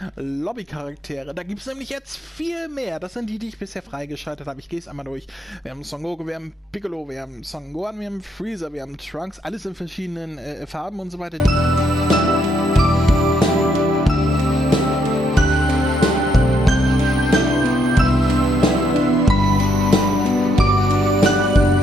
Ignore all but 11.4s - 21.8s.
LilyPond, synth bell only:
\new Staff \with { instrumentName = "Synth bell" } { \time 4/4 \key g \major \tempo 4 = 92 e'''4 e'''4 d'''4. r8 | e'''2 fis'''2 | g'''4 g'''4 e'''4. r8 | b''4. r8 d'''4 fis'''4 | }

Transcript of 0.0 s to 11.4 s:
Lobby-Charaktere. Da gibt es nämlich jetzt viel mehr. Das sind die, die ich bisher freigeschaltet habe. Ich gehe es einmal durch. Wir haben Son Goku, wir haben Piccolo, wir haben Son Gohan, wir haben Freezer, wir haben Trunks, alles in verschiedenen äh, Farben und so weiter.